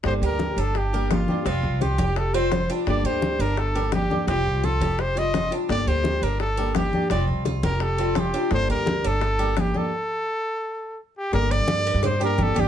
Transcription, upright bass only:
\new Staff \with { instrumentName = "Upright bass" } { \clef bass \time 4/4 \key g \minor \tempo 4 = 170 g,,8 d,4 g,,2 r8 | f,,8 c,4 f,,2 r8 | g,,8 d,4 g,,2 r8 | f,,8 c,4 f,,2 r8 |
g,,8 d,4 g,,2 r8 | f,,8 c,4 f,,2 r8 | g,,8 d,4 g,,2 r8 | r1 |
g,,8. g,4 g,4~ g,16 g,,8 g,,8 | }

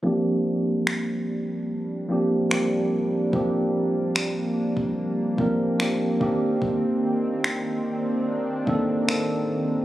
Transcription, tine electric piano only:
\new Staff \with { instrumentName = "Tine electric piano" } { \time 4/4 \key bes \major \tempo 4 = 73 <f bes c' d' g'>2 r8 <f bes c' d' g'>8 <f bes c' d' g'>4 | <f bes c' d' g'>2 r8 <f bes c' d' bes'>8 <f bes c' d' g'>8 <ees bes c' d' g'>8~ | <ees bes c' d' g'>4. r4 <ees bes c' d' a'>8 <ees bes c' d' a'>4 | }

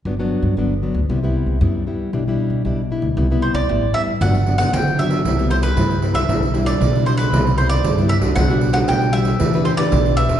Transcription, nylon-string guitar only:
\new Staff \with { instrumentName = "Nylon-string guitar" } { \time 4/4 \key g \major \tempo 4 = 116 << { <fis b d'>16 <fis b d'>8. <fis b d'>16 r16 <fis b d'>16 r16 <g b e'>16 <g b e'>8. <g b e'>8 <g b e'>8 | <g d' e'>16 <g d' e'>8. <g d' e'>16 r16 <g d' e'>16 r16 <g b e'>16 <g b e'>8. <g b e'>16 r16 <g b e'>16 r16 | <fis b d'>16 r16 <fis b d'>16 <fis b d'>8. <fis b d'>8 <g b e'>16 <g b e'>8. <g b e'>16 r16 <g b e'>16 r16 | <g d' e'>16 r16 <g d' e'>8 r16 <g d' e'>8. <g b e'>16 r16 <g b e'>8 r16 <g b e'>8 <g d' fis'>16~ |
<g d' fis'>16 <g d' fis'>8 <g d' fis'>8. <g d' fis'>16 r16 <d' g' b'>16 <d' g' b'>8 <d' g' b'>8. <d' g' b'>8 | } \\ { g,4 d4 c4 g,4 | b,4 b,4 c4 g,4 | g,4 d4 c4 g,4 | b,4 b,4 c4 g,4 |
b,4 b,4 e4 b,4 | } >> }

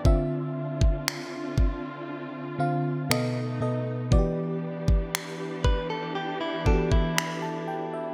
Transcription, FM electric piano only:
\new Staff \with { instrumentName = "FM electric piano" } { \time 4/4 \key d \dorian \tempo 4 = 59 << { r1 | r2. b''16 a''16 g''16 e''16 | } \\ { <d c' f' e''>4. r4 <d c' f' f''>8 <b, b a' dis''>8 <b, b a' dis''>8 | <e b fis' g' d''>4. r4 <e b fis' g' a'>4 r8 | } >> }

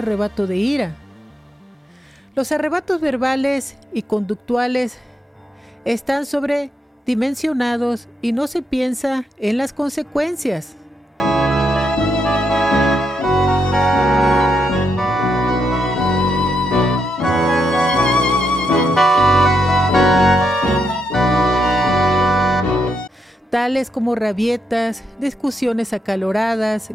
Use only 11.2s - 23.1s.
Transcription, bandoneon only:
\new Staff \with { instrumentName = "Bandoneon" } { \time 4/4 \key b \minor \tempo 4 = 122 << { cis''8 e''8 d''8 e''8 d''8 cis''4 cis''8 | b'8 ais'8 ais'2 cis''8 d''8~ | d''8 fis''8 e''8 fis''8 r4 d''8 e''8 | fis''8 gis''8 fis''8 gis''8 r4 b'8 d''8~ |
d''8 fis''8 e''8 fis''4 d''8 cis''8 e''8 | fis''2. r4 | } \\ { <e' gis'>4. r8 gis'8 <e' gis'>4. | fis'4 <cis' fis'>2 r8 <fis' b'>8~ | <fis' b'>4. r2 r8 | <b' cis''>2 r4. <fis' b'>8~ |
<fis' b'>4. <ais' cis''>2 r8 | <b' d''>2. r4 | } >> }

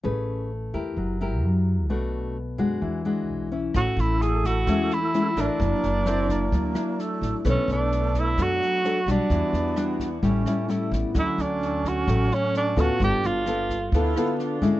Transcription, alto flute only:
\new Staff \with { instrumentName = "Alto flute" } { \time 4/4 \key a \major \tempo 4 = 130 r1 | r1 | a1 | ais4 c'8 ais4. a4 |
a2.~ a8 r8 | b2 cis'4 a8 b8 | cis'1 | d'4. r8 e'4 d'4 | }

